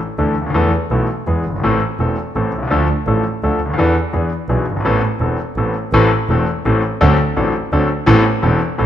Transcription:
0.18 double bass D2, grand piano D2 D3 E3 A3 D4 A4
0.36 double bass D2
0.42 grand piano C#2
0.46 grand piano D2
0.50 grand piano D#2
0.54 grand piano E2 E3 A3 B3 A4, double bass E2
0.91 double bass B1, grand piano B1 B2 E3 A3 B3 A4
1.27 double bass E2, grand piano E2 E3 G#3 B3 G#4
1.46 grand piano F#1, double bass G1
1.56 grand piano G1 G#1
1.63 double bass A1, grand piano A1 A2 E3 A3 C4 A4
1.99 double bass E1, grand piano E1 E2 E3 A3 C4 A4
2.35 grand piano A1 A2 E3 A3 C4 A4, double bass A1
2.54 double bass C2
2.58 grand piano B1
2.62 grand piano C2
2.67 grand piano C#2 D2 D3 F3 A3, double bass D2
2.71 grand piano D4 A4
3.07 double bass A1, grand piano A1 A2 F3 A3 D4 A4
3.43 double bass D2, grand piano D2 D3 F3 A3 D4 A4
3.60 double bass D2
3.65 grand piano C#2
3.70 grand piano D2 D#2
3.78 double bass E2, grand piano E2 E3 B3 D4 A4
4.13 grand piano E2 E3 B3 D4 G#4, double bass E2
4.49 double bass B1, grand piano B1 B2 E3 B3 D4 G#4
4.67 double bass G1
4.72 grand piano F#1
4.76 grand piano G1 G#1
4.85 grand piano A1 A2 E3 B3 C4 A4, double bass A1
5.20 double bass E1, grand piano E1 E2 E3 B3 C4 A4
5.56 double bass A1, grand piano A1 A2 E3 B3 C4 A4
5.93 double bass A1, grand piano A1 A2 E3 A3 C4 A4
6.29 double bass E1, grand piano E1 E2 E3 A3 C4 A4
6.65 grand piano A1 A2 E3 A3 C4 A4, double bass A1
7.01 grand piano D2 D3 F#3 C4 D4 A4, double bass D2
7.36 grand piano A1 A2 F#3 C4 D4 A4, double bass A1
7.72 double bass D2, grand piano D2 D3 F#3 C4 D4 A4
8.06 grand piano A1 A2 E3 B3 C4 A4, double bass A1
8.42 grand piano E1 E2 E3 B3 C4 A4, double bass E1
8.78 grand piano A1 A2 E3 B3 C4 A4, double bass A1

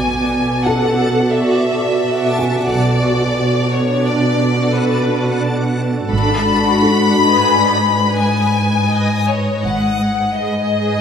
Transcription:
Already playing: cello section B2, synth texture F#4 A4 D5, violin section G#5, impact
0.64 felt piano A4 A5, violin section F#5
1.34 violin section E5
2.39 felt piano G#5
2.70 double bass section B1, cello section B2, synth texture D4 F#4 A4, violin section D5
3.73 violin section C#5
4.06 violin section D5
4.74 violin section B4
6.11 double bass section G#1, cello section G#2, synth texture B4 D#5 G#5, violin section B5
6.82 felt piano A4
8.20 violin section G#5
9.28 violin section C#5
9.64 double bass section G#1, cello section G#2, synth texture G#4 D#5 G#5, violin section F#5
10.35 violin section D#5

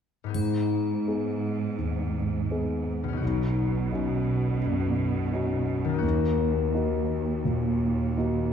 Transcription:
0.24 harp G#2 B3
0.28 harp D#4 G#4
0.34 grand piano G#2, cello section G#2, triangle
1.07 grand piano B3 D#4 G#4
1.79 grand piano D#2
2.51 grand piano B3 D#4 G#4
3.04 harp B2
3.08 harp C#4
3.13 harp D#4
3.17 harp F#4
3.21 grand piano B1, cello section B2
3.92 grand piano C#4 D#4 F#4
4.62 grand piano F#2
5.32 grand piano C#4 D#4 F#4
5.85 harp D#3
5.89 harp A#3
5.94 harp D#4
5.98 harp F#4
6.03 grand piano D#2, cello section D#2
6.74 grand piano A#3 D#4 F#4
7.45 grand piano A#2
8.17 grand piano A#3 D#4 F#4

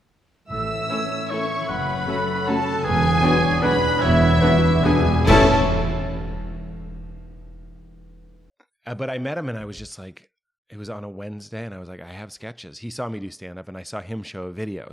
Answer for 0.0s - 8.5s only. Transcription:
0.49 double bass section A1, timpani A2, cello section A2, harp A2, clarinet A4, oboe E5, flute section E6, violin section E6
0.60 harp E3
0.69 harp A3
0.79 harp C#4
0.89 trombone section E3 A3, viola section A3 C#4, french horn section C#4 A4, violin section E4 A4, harp E4, clarinet C#5
1.00 harp A4
1.11 harp C#5
1.30 trombone section E3 A3, viola section A3 C#4, french horn section C#4 A4, violin section E4 A4 C#6, harp A4, oboe C#5, clarinet E5, flute section C#6
1.41 harp C#4
1.50 harp A3
1.60 harp E3
1.68 double bass section F#1, harp F#2, cello section F#2, oboe B4, clarinet F#5, violin section B5, flute section B5
1.78 harp C#3
1.87 harp A3
1.97 harp C#4
2.07 trombone section F#3 A3, viola section A3 C#4, french horn section C#4 F#4, harp F#4, violin section F#4 A4, clarinet A4
2.17 harp A4
2.27 harp C#5
2.37 harp F#5
2.46 trombone section F#3 A3, viola section A3 C#4, french horn section C#4 F#4, violin section F#4 A4 A5, harp A4, oboe A4, flute section A5
2.56 harp C#4
2.66 harp A3
2.76 harp C#3
2.84 double bass section E1, harp E2, cello section E2, timpani E2, oboe G#4, clarinet B4, violin section G#5, flute section G#5
2.92 timpani E2, harp B2
2.99 timpani E2
3.03 timpani E2, harp B3
3.12 timpani E2, harp D4
3.21 timpani E2, trombone section F#3 B3, viola section B3 D4, french horn section D4 F#4, harp F#4, violin section F#4, clarinet C#5
3.27 timpani E2
3.32 timpani E2, harp B4
3.42 timpani E2, harp D5
3.50 timpani E2, harp F#5
3.58 timpani E2, viola section B3 D4, french horn section D4 F#4, harp B4, oboe B4, clarinet B4
3.63 timpani E2, trombone section F#3 B3, violin section F#4 B5, flute section B5
3.73 timpani E2, harp D4
3.81 timpani E2, harp B3
3.88 timpani E2
3.92 timpani E2, harp B2
4.01 double bass section E1, cello section E2, harp E2, timpani E2, oboe E4, clarinet C#5, flute section E5, violin section E5
4.09 timpani E2, harp B3
4.17 timpani E2, harp B2
4.24 timpani E2
4.31 timpani E2, harp D4
4.40 timpani E2, trombone section F#3 B3, viola section B3 D4, french horn section D4 F#4, harp F#4, violin section F#4, clarinet B4
4.48 timpani E2, harp B4
4.55 timpani E2
4.62 timpani E2, harp D5
4.72 timpani E2, harp F#5
4.80 timpani E2, harp B4, violin section G#5
4.84 trombone section F#3 B3, viola section B3 D4, french horn section D4 F#4, violin section F#4, clarinet G#4, oboe G#4, flute section G#5
4.89 timpani E2
4.95 timpani E2, harp D4
5.05 timpani E2, harp B3
5.13 timpani E2, harp B2
5.19 harp A2 A3
5.25 double bass section A1, cello section A2, timpani A2, trombone section E3 A3, harp C#4 E4, clarinet C#4, french horn section C#4 A4, viola section C#4 E4, violin section E4 A4 A5, oboe A4, flute section A5, concert bass drum, crash
5.31 harp A4 E5

